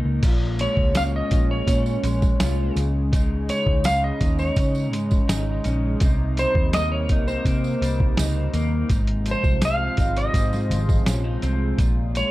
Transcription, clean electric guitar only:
0.00 0.23 C3 medium
0.00 0.61 A#3 medium
0.00 0.31 D#4 medium
0.00 0.23 G4 medium
0.23 2.84 A#2 medium
0.23 1.31 F4 medium
0.61 2.03 G#3 medium
0.97 1.69 C#4 medium
1.33 2.39 F4 medium
1.69 3.16 C#4 medium
2.04 3.49 G#3 medium
2.41 2.84 F4 medium
2.77 3.11 C#3 medium
3.13 6.01 C#3 medium
3.13 4.20 D#4 medium
3.49 4.91 G#3 medium
3.86 4.56 C#4 medium
4.20 5.27 D#4 medium
4.57 5.64 C#4 medium
4.92 6.08 G#3 medium
5.28 6.02 D#4 medium
5.65 6.09 C#4 medium
6.01 8.90 C3 medium
6.01 7.09 D#4 medium
6.37 7.80 G3 medium
6.74 7.45 A#3 medium
7.09 8.18 D#4 medium
7.46 8.52 A#3 medium
7.82 8.97 G3 medium
8.18 8.89 D#4 medium
8.54 8.97 A#3 medium
8.89 11.78 G#2 medium
8.89 9.96 D#4 medium
9.26 10.69 F3 medium
9.61 10.32 C4 medium
9.97 11.05 D#4 medium
10.33 11.42 C4 medium
10.69 12.15 F3 medium
11.06 11.24 C#4 medium
11.24 11.78 D#4 medium
11.43 11.86 C4 medium
11.78 12.30 A#2 medium
11.78 12.30 F4 medium
12.16 12.30 G#3 medium

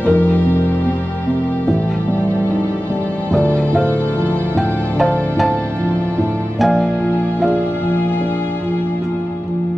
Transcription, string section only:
0.00 1.65 F3 medium
0.00 1.65 C4 medium
0.00 3.29 G4 medium
0.00 1.64 A#4 medium
1.66 3.30 G3 medium
1.66 6.54 C4 medium
1.66 6.54 A4 medium
3.33 9.78 F3 medium
3.33 9.78 D4 medium
6.59 9.78 A#3 medium
6.59 9.78 G#4 medium

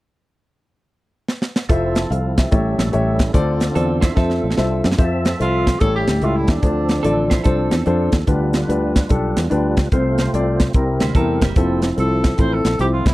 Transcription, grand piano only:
1.69 1.96 F4 medium
1.69 1.97 A4 medium
1.69 1.96 C5 medium
1.69 1.97 E5 loud
1.96 2.10 C5 medium
1.96 2.10 A5 medium
2.11 2.37 A4 medium
2.11 2.36 F5 medium
2.38 2.50 G4 soft
2.38 2.51 E5 medium
2.51 3.16 A2 medium
2.51 2.78 G4 medium
2.51 2.79 A4 medium
2.51 2.79 C#5 medium
2.51 2.79 E5 medium
2.92 3.19 G4 medium
2.92 3.20 A4 medium
2.92 3.20 C#5 medium
2.92 3.20 E5 loud
3.33 3.98 D3 medium
3.33 3.61 F4 medium
3.33 3.61 A4 loud
3.33 3.61 C5 loud
3.33 3.61 D5 loud
3.75 4.02 F4 medium
3.75 4.02 A4 medium
3.75 4.02 C5 medium
3.75 4.03 D5 medium
4.16 4.43 F4 medium
4.16 4.43 A4 medium
4.16 4.43 C5 medium
4.16 4.44 E5 medium
4.57 4.84 F4 medium
4.57 4.84 A4 medium
4.57 4.85 C5 medium
4.57 4.85 E5 medium
4.97 5.25 F4 medium
4.97 5.25 A4 medium
4.97 5.25 C5 medium
4.97 5.26 E5 medium
5.39 5.66 F4 medium
5.39 5.67 A4 medium
5.39 5.67 C5 medium
5.39 5.67 E5 medium
5.80 6.45 A2 medium
5.80 6.08 E4 medium
5.80 6.08 G4 medium
5.80 6.08 A4 medium
5.80 6.08 C#5 medium
6.22 6.49 E4 medium
6.22 6.49 G4 medium
6.22 6.49 A4 medium
6.22 6.50 E5 medium
6.62 7.27 D3 medium
6.62 6.90 D4 medium
6.62 6.90 F4 medium
6.62 6.90 A4 medium
6.62 6.90 C5 medium
7.03 7.31 D4 medium
7.03 7.31 F4 medium
7.03 7.31 A4 medium
7.03 7.32 D5 medium
7.45 7.72 D4 medium
7.45 7.72 F4 medium
7.45 7.73 A4 medium
7.45 7.73 C5 medium
7.86 8.13 D4 medium
7.86 8.14 F4 medium
7.86 8.14 A4 medium
7.86 8.14 C5 medium
8.27 8.92 D3 medium
8.27 8.54 D4 medium
8.27 8.54 F4 medium
8.27 8.55 G4 medium
8.27 8.55 B4 medium
8.68 8.95 D4 medium
8.68 8.96 F4 medium
8.68 8.96 G4 medium
8.68 8.96 B4 medium
9.09 9.36 D4 medium
9.09 9.37 F4 medium
9.09 9.37 G4 medium
9.09 9.37 A4 medium
9.50 9.78 D4 medium
9.50 9.78 F4 medium
9.50 9.78 G4 medium
9.50 9.78 B4 medium
9.92 10.56 C3 medium
9.92 10.19 C4 medium
9.92 10.19 F4 medium
9.92 10.19 A4 medium
9.92 10.20 C5 medium
10.33 10.60 C4 medium
10.33 10.60 F4 medium
10.33 10.60 A4 medium
10.33 10.61 D5 medium
10.74 11.39 C3 medium
10.74 11.01 C4 medium
10.74 11.02 E4 medium
10.74 11.02 G4 medium
10.74 11.02 A#4 medium
11.15 11.42 C4 medium
11.15 11.43 E4 medium
11.15 11.43 G4 medium
11.15 11.43 A#4 medium
11.56 11.83 C4 medium
11.56 11.83 E4 medium
11.56 11.84 F4 medium
11.56 11.84 A4 medium
11.96 12.24 C4 medium
11.96 12.24 E4 medium
11.96 12.24 F4 medium
11.96 12.24 A4 medium
12.38 12.65 C4 medium
12.38 12.65 E4 medium
12.38 12.65 F4 medium
12.38 12.66 A4 medium
12.79 13.06 C4 medium
12.79 13.06 E4 medium
12.79 13.07 F4 medium
12.79 13.07 C5 medium

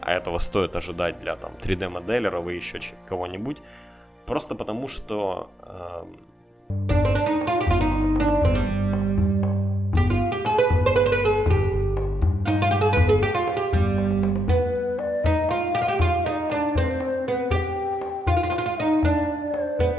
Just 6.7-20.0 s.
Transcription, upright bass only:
6.70 6.87 G2 medium
6.90 7.14 G1 loud
7.67 8.39 G1 medium
8.43 8.67 G1 medium
8.69 9.16 G1 medium
9.19 9.91 G2 medium
9.95 10.18 G1 loud
10.71 11.42 G1 medium
11.47 11.70 G1 medium
11.71 12.19 G1 medium
12.22 12.94 G2 medium
12.97 13.21 G1 loud
13.74 14.45 G1 medium

